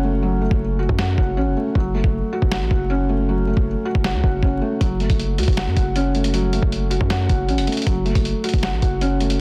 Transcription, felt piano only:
Already playing: F#3 A3 C#4 F#4 F#5
0.04 A3
0.22 F#3
0.41 A3
0.79 F#4
0.99 F#5
1.18 F#4
1.37 C#4
1.57 A3
1.75 F#3
1.94 A3
2.33 F#4
2.52 F#5
2.71 F#4
2.90 C#4
3.09 A3
3.29 F#3
3.47 A3
3.85 F#4
4.04 F#5
4.23 F#4
4.43 C#4
4.61 A3
4.81 F#3
5.00 A3
5.39 F#4
5.57 F#5
5.77 F#4
5.96 C#4
6.15 A3
6.34 F#3
6.53 A3
6.90 F#4
7.10 F#5
7.29 F#4
7.48 C#4
7.68 A3
7.87 F#3
8.05 A3
8.44 F#4
8.63 F#5
8.82 F#4
9.01 C#4
9.20 A3

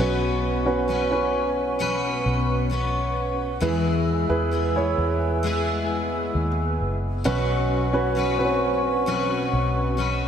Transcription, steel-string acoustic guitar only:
Already playing: B2 F#3
0.00 B3 C#4 B4
0.88 F#3 B3 C#4 B4
1.79 B2 F#3 B3 C#4 B4
2.70 F#3 B3 C#4 B4
3.61 E3 G#3 B3 E4 G#4
4.51 G#3 B3 E4 G#4
5.43 G#3 B3 E4 G#4
7.24 B2 F#3 C#4 F#4 B4
8.15 F#3 C#4 F#4 B4
9.06 B2 F#3 C#4 F#4 B4
9.97 F#3 C#4 F#4 B4

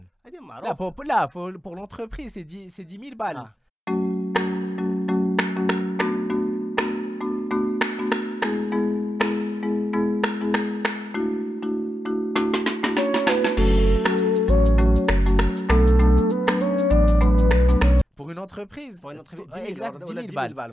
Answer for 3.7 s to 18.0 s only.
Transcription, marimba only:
3.87 F#3 A3 C#4 F#4
4.35 F#3 A3 C#4 F#4
4.78 F#3 A3 C#4 F#4
5.08 F#3 A3 C#4 F#4
5.56 F#3 A3 C#4 F#4
5.99 A3 B3 D4 F#4
6.30 A3 B3 D4 F#4
6.78 A3 B3 D4 F#4
7.21 A3 B3 D4 F#4
7.51 A3 B3 D4 F#4
7.99 A3 B3 D4 F#4
8.42 G#3 B3 E4 G#4
8.72 G#3 B3 E4 G#4
9.20 G#3 B3 E4 G#4
9.63 G#3 B3 E4 G#4
9.93 G#3 B3 E4 G#4
10.41 G#3 B3 E4 G#4
11.14 A3 D4 E4 F#4
11.62 A3 D4 E4 F#4
12.05 A3 D4 E4 F#4
12.35 A3 D4 E4 F#4
12.83 A3 D4 E4 F#4
13.27 A3 D4 E4 F#4
13.57 F#3 A3 C#4 F#4
14.05 F#3 A3 C#4 F#4
14.48 F#3 A3 C#4 F#4
14.78 F#3 A3 C#4 F#4
15.26 F#3 A3 C#4 F#4
15.69 F#3 A3 B3 D4
15.99 F#3 A3 B3 D4
16.47 F#3 A3 B3 D4
16.90 F#3 A3 B3 D4
17.21 F#3 A3 B3 D4
17.68 F#3 A3 B3 D4

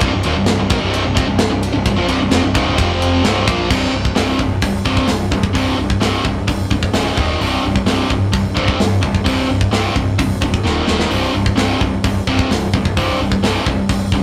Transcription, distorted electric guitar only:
0.01 C2 G2
0.12 C2 G2
0.24 D#2 A#2
0.36 C2 G2
0.48 C2 G2
0.60 C2 G2
0.70 G#2 D#3
0.81 C2 G2 C3
1.04 C2 G2
1.15 F2 C3
1.27 C2 G2
1.39 C2 G2
1.50 C2 G2
1.73 C2 G2
1.86 C2 G2
1.96 A#2 F3
2.07 C2 G2
2.19 C2 G2
2.31 F2 C3
2.43 C2 G2
2.54 C#2 G#2 C#3
2.76 F2 C3 F3
3.24 C2 G2 C3
3.47 A#2 F3 A#3
3.70 C2 G2 C3
3.93 C2 G2
4.15 C2 G2 C3
4.40 C2 G2
4.62 C2 G2
4.85 C2 G2 C3
5.08 C2 G2
5.31 C2 G2
5.54 C2 G2 C3
5.78 C2 G2
6.00 C2 G2 C3
6.24 C2 G2
6.47 C2 G2
6.71 C2 G2
6.94 C#2 G#2 C#3
7.18 D#2 A#2 D#3
7.41 C2 G2 C3
7.64 C2 G2
7.86 C2 G2 C3
8.09 C2 G2
8.33 C2 G2
8.55 C2 G2 C3
8.79 C2 G2
9.03 C2 G2
9.25 C2 G2 C3
9.49 C2 G2
9.71 C2 G2 C3
9.95 C2 G2
10.18 C2 G2
10.41 C2 G2
10.63 D#2 A#2 D#3
10.86 D#2 A#2 D#3
11.10 C2 G2 C3
11.34 C2 G2
11.57 C2 G2 C3
11.81 C2 G2
12.04 C2 G2
12.27 C2 G2 C3
12.51 C2 G2
12.75 C2 G2
12.97 C2 G2 C3
13.21 C2 G2
13.43 C2 G2 C3
13.67 C2 G2
13.89 C2 G2
14.13 C2 G2

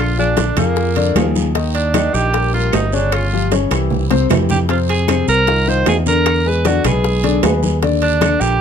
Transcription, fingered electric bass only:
Already playing: A#1
0.57 F2
1.15 D#2
2.14 A#1
2.73 G1
3.71 C2
4.30 F2
5.28 C2
5.87 E2
6.85 B1
7.43 D#2
8.41 A#1

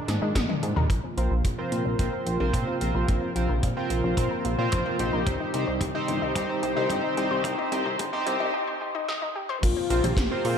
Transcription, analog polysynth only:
1.18 C4 F4 A#4 C5
1.58 C4 F4 A#4 C5
1.99 C4 F4 A#4 C5
2.40 C4 F4 A#4 C5
2.81 C4 F4 A#4 C5
3.36 C4 F4 A#4 C5
3.77 C4 F4 A#4 C5
4.18 C4 F4 A#4 C5
4.59 C4 F4 A#4 C5
4.99 C4 D#4 G4 C5
5.54 C4 D#4 G4 C5
5.95 C4 D#4 G4 C5
6.36 C4 D#4 G4 C5
6.77 C4 D#4 G4 C5
7.17 C4 D#4 G4 C5
7.72 C4 D#4 G4 C5
8.13 C4 D#4 G4 C5
9.90 C4 F4 A#4 C5
10.31 C4 F4 A#4 C5

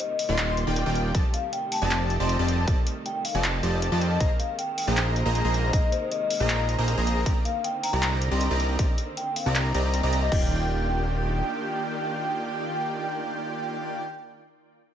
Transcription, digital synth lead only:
0.29 C6
0.67 G5
0.86 G5
1.15 A5
1.82 A5
2.20 A5
2.39 A5
2.68 A5
3.35 A5
3.63 A5
3.92 A5
4.20 A#5
4.87 A#5
5.26 A#5
5.45 A#5
5.73 A#5
6.40 A#5
6.79 A#5
6.98 A#5
7.26 A#5
7.93 A#5
8.32 A#5
8.51 A#5
8.79 A#5
9.46 A#5
9.75 A#5
10.03 A#5
10.32 G5

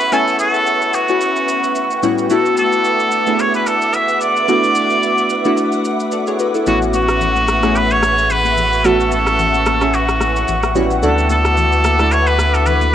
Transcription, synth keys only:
Already playing: A3 B3 C#4 E4 G#4
0.12 A3 B3 C#4 E4 G#5
1.09 A3 B3 C#4 E4 F#4
2.03 A2 G3 B3 C#4 E4 F#4
2.30 A3 B3 D4 E4 F#4
3.27 A3 B3 D4 E4 G#4
4.48 A3 B3 D4 E4 F#4
5.45 A3 B3 D4 E4 F#4
6.12 A4 D5
6.28 G#4 C#5
6.40 F#4 B4
6.55 E4 A4
6.66 A3 B3 C#4 E4 F#4
7.63 A3 B3 C#4 E4 G#4
8.84 A3 B3 C#4 E4 F#4
9.81 A3 B3 C#4 E4 G#4
10.75 G3 B3 C#4 E4 F#4
11.02 A3 B3 D4 E4 F#4
11.99 A3 B3 D4 E4 A4

